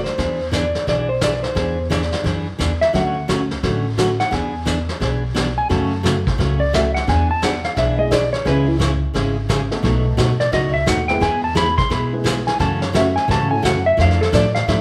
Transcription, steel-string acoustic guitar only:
0.18 E3 B3 D4 G#4
0.51 E3 B3 D4 G#4
0.87 E3 B3 D4 G#4
1.21 E3 B3 D4 G#4
1.55 E3 B3 D4 G#4
1.90 E3 B3 D4 G#4
2.24 E3 B3 D4 G#4
2.58 E3 B3 D4 G#4
2.93 D3 F#3 A3 C#4 F#4
3.28 D3 F#3 A3 C#4 F#4
3.63 D3 F#3 A3 C#4 F#4
3.98 D3 F#3 A3 C#4 F#4
4.31 E3 B3 D4 G#4
4.65 E3 B3 D4 G#4
5.00 E3 B3 D4 G#4
5.34 E3 B3 D4 G#4
5.69 C#3 F#3 A3 C#4 F#4
6.03 C#3 F#3 A3 C#4 F#4
6.38 C#3 F#3 A3 C#4 F#4
6.73 C#3 F#3 A3 C#4 F#4
7.07 E3 B3 D4 G#4
7.42 E3 B3 D4 G#4
7.76 E3 B3 D4 G#4
8.11 E3 B3 D4 G#4
8.45 C#3 G#3 C#4 E4 G#4
8.79 C#3 G#3 C#4 E4 G#4
9.14 C#3 G#3 C#4 E4 G#4
9.49 C#3 G#3 C#4 E4 G#4
9.82 B2 F#3 A3 D#4 F#4
10.17 B2 F#3 A3 D#4 F#4
10.52 B2 F#3 A3 D#4 F#4
10.86 B2 F#3 A3 D#4 F#4
11.20 E3 G#3 B3 E4 G#4
11.55 E3 G#3 B3 E4 G#4
11.90 E3 G#3 B3 E4 G#4
12.24 E3 G#3 B3 E4 G#4
12.59 C#3 E3 A3 C#4 F#4
12.93 C#3 E3 A3 C#4 F#4
13.28 C#3 E3 A3 C#4 F#4
13.62 C#3 E3 A3 C#4 F#4
13.97 F3 A3 D4 E4 A4
14.32 F3 A3 D4 E4 A4
14.68 F3 A3 D4 E4 A4

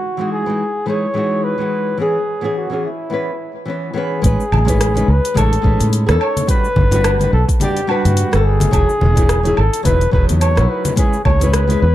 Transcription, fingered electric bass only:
4.24 A1
4.52 A1
5.08 C#2
5.36 A1
5.64 A1
5.81 A2
6.08 E2
6.77 G1
7.33 B1
8.05 G2
8.34 G1
8.73 E1
9.02 E1
9.58 G#1
9.85 E1
10.13 E1
10.30 E2
10.58 B1
11.26 C#2
11.82 E2

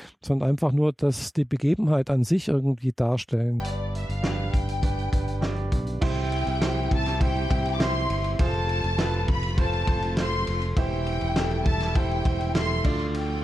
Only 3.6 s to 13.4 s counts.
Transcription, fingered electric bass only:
Already playing: G1
4.09 G1
4.54 G1
5.13 G1
5.72 B1
6.02 C2
6.47 C2
6.91 C2
7.51 C2
8.10 G1
8.40 F1
8.84 F1
9.28 F1
9.88 F1
10.48 F1
10.77 E1
11.22 E1
11.66 E1
12.25 E1
12.85 D2

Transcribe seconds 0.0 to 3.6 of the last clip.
sondern einfach nur, dass die Begebenheit an sich irgendwie darstellen.